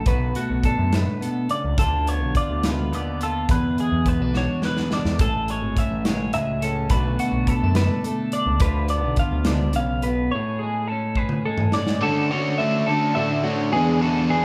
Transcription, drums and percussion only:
0.06 kick loud
0.06 closed hi-hat medium
0.35 closed hi-hat medium
0.64 kick medium
0.64 closed hi-hat medium
0.93 snare loud
0.93 closed hi-hat medium
1.22 closed hi-hat medium
1.49 closed hi-hat medium
1.78 kick loud
1.78 closed hi-hat medium
2.07 closed hi-hat medium
2.35 kick medium
2.35 closed hi-hat medium
2.63 snare loud
2.63 closed hi-hat medium
2.93 closed hi-hat medium
3.21 closed hi-hat medium
3.49 kick loud
3.49 closed hi-hat medium
3.78 closed hi-hat medium
4.06 kick medium
4.06 closed hi-hat medium
4.34 snare medium
4.62 snare medium
4.77 snare medium
4.91 snare medium
5.05 snare medium
5.19 kick loud
5.19 closed hi-hat medium
5.48 closed hi-hat medium
5.77 kick medium
5.77 closed hi-hat medium
6.05 snare loud
6.05 closed hi-hat medium
6.33 closed hi-hat medium
6.62 closed hi-hat medium
6.90 kick loud
6.90 closed hi-hat medium
7.19 closed hi-hat medium
7.47 kick medium
7.47 closed hi-hat medium
7.75 snare loud
7.75 closed hi-hat medium
8.04 closed hi-hat medium
8.32 closed hi-hat medium
8.60 kick loud
8.60 closed hi-hat medium
8.88 closed hi-hat medium
9.16 kick medium
9.16 closed hi-hat medium
9.45 snare loud
9.45 closed hi-hat medium
9.73 closed hi-hat medium
10.02 closed hi-hat medium
11.16 kick medium
11.29 high tom medium
11.58 mid tom medium
11.72 snare medium
11.87 snare medium

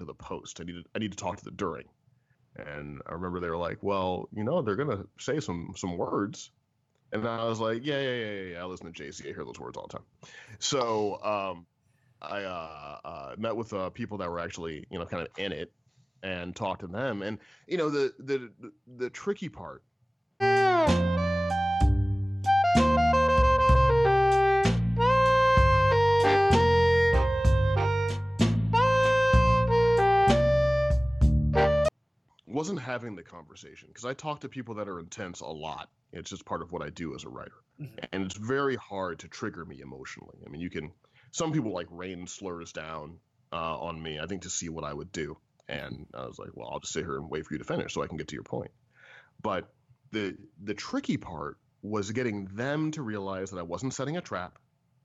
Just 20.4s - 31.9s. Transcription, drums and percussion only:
20.56 closed hi-hat medium
20.86 snare medium
20.86 closed hi-hat medium
21.50 closed hi-hat soft
21.80 kick medium
21.80 closed hi-hat medium
22.44 closed hi-hat medium
22.75 snare loud
22.75 closed hi-hat medium
23.37 kick medium
23.37 closed hi-hat soft
23.69 kick medium
23.69 closed hi-hat medium
24.31 closed hi-hat medium
24.63 snare medium
24.63 closed hi-hat medium
25.25 closed hi-hat medium
25.57 kick medium
25.57 closed hi-hat medium
26.20 closed hi-hat medium
26.51 snare medium
26.51 closed hi-hat medium
27.13 kick medium
27.13 closed hi-hat soft
27.45 kick medium
27.45 closed hi-hat medium
28.08 snare soft
28.08 closed hi-hat medium
28.39 snare medium
28.39 closed hi-hat medium
29.03 snare soft
29.03 closed hi-hat soft
29.33 kick medium
29.33 closed hi-hat medium
29.97 closed hi-hat medium
30.28 snare loud
30.28 closed hi-hat medium
30.90 kick medium
30.90 closed hi-hat medium
31.21 kick medium
31.21 closed hi-hat medium
31.84 closed hi-hat medium

